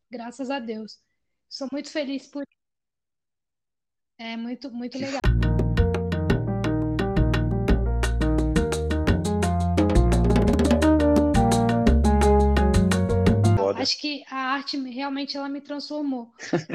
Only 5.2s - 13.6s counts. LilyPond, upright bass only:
\new Staff \with { instrumentName = "Upright bass" } { \clef bass \time 4/4 \key ees \major \tempo 4 = 172 bes,,4. f,4. bes,,4~ | bes,,4. bes,,4. bes,,4~ | bes,,4. ees,4. f,4~ | f,4. bes,,4. ees,4~ |
ees,4. bes,,4. des,4~ | des,4. ges,4 ges,8 aes,4 | }